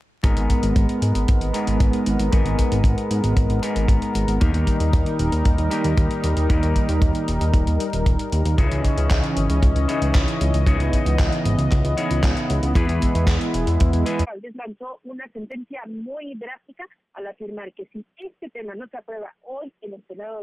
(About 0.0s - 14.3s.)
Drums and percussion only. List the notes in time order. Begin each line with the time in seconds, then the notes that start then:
0.24 kick, closed hi-hat
0.37 closed hi-hat
0.50 kick, closed hi-hat
0.63 closed hi-hat
0.76 kick, closed hi-hat
0.89 closed hi-hat
1.02 closed hi-hat
1.15 closed hi-hat
1.28 kick, closed hi-hat
1.41 closed hi-hat
1.54 closed hi-hat
1.67 closed hi-hat
1.80 kick, closed hi-hat
1.93 closed hi-hat
2.06 closed hi-hat
2.19 closed hi-hat
2.33 kick, closed hi-hat
2.46 closed hi-hat
2.59 kick, closed hi-hat
2.72 closed hi-hat
2.84 kick, closed hi-hat
2.98 closed hi-hat
3.11 closed hi-hat
3.24 closed hi-hat
3.37 kick, closed hi-hat
3.50 closed hi-hat
3.63 closed hi-hat
3.76 closed hi-hat
3.88 kick, closed hi-hat
4.02 closed hi-hat
4.15 closed hi-hat
4.28 closed hi-hat
4.41 kick, closed hi-hat
4.54 closed hi-hat
4.67 kick, closed hi-hat
4.80 closed hi-hat
4.93 kick, closed hi-hat
5.06 closed hi-hat
5.19 closed hi-hat
5.32 closed hi-hat
5.45 kick, closed hi-hat
5.58 closed hi-hat
5.71 closed hi-hat
5.84 closed hi-hat
5.98 kick, closed hi-hat
6.11 closed hi-hat
6.24 closed hi-hat
6.37 closed hi-hat
6.50 kick, closed hi-hat
6.63 closed hi-hat
6.76 kick, closed hi-hat
6.89 closed hi-hat
7.02 kick, closed hi-hat
7.15 closed hi-hat
7.28 closed hi-hat
7.41 closed hi-hat
7.54 kick, closed hi-hat
7.67 closed hi-hat
7.80 closed hi-hat
7.93 closed hi-hat
8.06 kick, closed hi-hat
8.19 closed hi-hat
8.32 closed hi-hat
8.45 closed hi-hat
8.58 kick, closed hi-hat
8.72 closed hi-hat
8.84 kick, closed hi-hat
8.98 closed hi-hat
9.11 kick, clap, closed hi-hat
9.24 closed hi-hat
9.37 closed hi-hat
9.50 closed hi-hat
9.63 kick, closed hi-hat
9.76 closed hi-hat
9.89 closed hi-hat
10.02 closed hi-hat
10.15 kick, clap, closed hi-hat
10.28 closed hi-hat
10.41 closed hi-hat
10.54 closed hi-hat
10.67 kick, closed hi-hat
10.80 closed hi-hat
10.93 kick, closed hi-hat
11.06 closed hi-hat
11.19 kick, clap, closed hi-hat
11.32 closed hi-hat
11.45 closed hi-hat
11.59 closed hi-hat
11.72 kick, clap, closed hi-hat
11.85 closed hi-hat
11.98 closed hi-hat
12.11 closed hi-hat
12.23 kick, clap, closed hi-hat
12.37 closed hi-hat
12.50 closed hi-hat
12.63 closed hi-hat
12.75 kick, closed hi-hat
12.89 closed hi-hat
13.02 kick, closed hi-hat
13.15 closed hi-hat
13.27 kick, clap, closed hi-hat
13.41 closed hi-hat
13.54 closed hi-hat
13.67 closed hi-hat
13.80 kick, closed hi-hat
13.93 closed hi-hat
14.06 closed hi-hat
14.19 closed hi-hat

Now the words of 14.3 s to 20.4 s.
Valdés lanzó una sentencia muy drástica al afirmar que si este tema no se aprueba hoy en el Senado